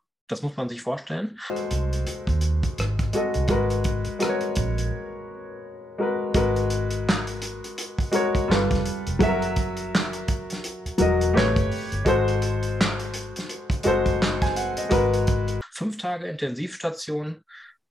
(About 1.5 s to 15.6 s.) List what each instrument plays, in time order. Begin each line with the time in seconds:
Already playing: grand piano G#3 F#4 A4 C5
1.56 closed hi-hat
1.71 fingered electric bass C2, closed hi-hat
1.93 closed hi-hat
2.07 muted fingered electric bass stroke, closed hi-hat
2.27 fingered electric bass D#2, kick, closed hi-hat
2.41 closed hi-hat
2.63 kick, closed hi-hat
2.78 fingered electric bass G#1, cross-stick, closed hi-hat
2.99 kick, cross-stick, closed hi-hat
3.13 grand piano G#3 F#4 A4 D#5, closed hi-hat
3.34 fingered electric bass C2, closed hi-hat
3.48 fingered electric bass G#1, grand piano G#3 F#4 A#4, kick, closed hi-hat
3.52 grand piano B4
3.70 closed hi-hat
3.84 kick, closed hi-hat
4.05 muted fingered electric bass stroke, closed hi-hat
4.19 grand piano G#3 F#4 A#4 B4, cross-stick, closed hi-hat
4.29 grand piano C#5
4.41 closed hi-hat
4.55 fingered electric bass A#1, kick, closed hi-hat
4.78 closed hi-hat
5.98 grand piano G#3 F#4 A#4
6.02 grand piano B4
6.34 fingered electric bass G#1, grand piano G#3 F#4 A#4 B4, kick, closed hi-hat
6.56 closed hi-hat
6.70 closed hi-hat
6.91 closed hi-hat
7.09 snare, clap
7.27 closed hi-hat
7.42 closed hi-hat
7.64 closed hi-hat
7.78 closed hi-hat
7.99 kick, closed hi-hat
8.12 grand piano G#3 F#4 A#4 C#5, closed hi-hat
8.35 kick, closed hi-hat
8.48 fingered electric bass G1, grand piano G3 F4 A4 B4, snare
8.52 clap
8.71 fingered electric bass F1, kick, snare, closed hi-hat
8.86 closed hi-hat
9.07 fingered electric bass F1, closed hi-hat
9.19 fingered electric bass F#1, grand piano F#3 F#4 A4, kick, closed hi-hat
9.23 grand piano E5
9.28 grand piano A#4
9.42 closed hi-hat
9.56 kick, closed hi-hat
9.77 closed hi-hat
9.95 snare, clap
10.13 closed hi-hat
10.28 kick, closed hi-hat
10.50 snare, closed hi-hat
10.64 closed hi-hat
10.86 muted fingered electric bass stroke, closed hi-hat
10.98 fingered electric bass E1, grand piano F#3 F#4 A#4 D#5, closed hi-hat
11.21 closed hi-hat
11.33 fingered electric bass A1, grand piano A3 G4 B4 C#5
11.38 snare, clap
11.56 fingered electric bass G1, kick, closed hi-hat
11.71 open hi-hat
11.92 fingered electric bass G1, closed hi-hat
12.05 fingered electric bass G#1, grand piano G#3 F#4 A4 C5, kick, closed hi-hat
12.28 closed hi-hat
12.42 closed hi-hat
12.63 closed hi-hat
12.81 snare, clap
12.99 closed hi-hat
13.14 closed hi-hat
13.36 snare, closed hi-hat
13.49 closed hi-hat
13.70 kick, closed hi-hat
13.83 fingered electric bass F#1, grand piano G#3 F#4 A4, closed hi-hat
13.87 grand piano C5
14.06 kick, closed hi-hat
14.22 snare, clap
14.42 grand piano G#5, kick, snare, closed hi-hat
14.56 grand piano F#5, closed hi-hat
14.77 grand piano D#5, closed hi-hat
14.89 fingered electric bass G#1, grand piano G#3 F#4 A#4 B4, kick, closed hi-hat
15.14 closed hi-hat
15.27 kick, closed hi-hat
15.48 closed hi-hat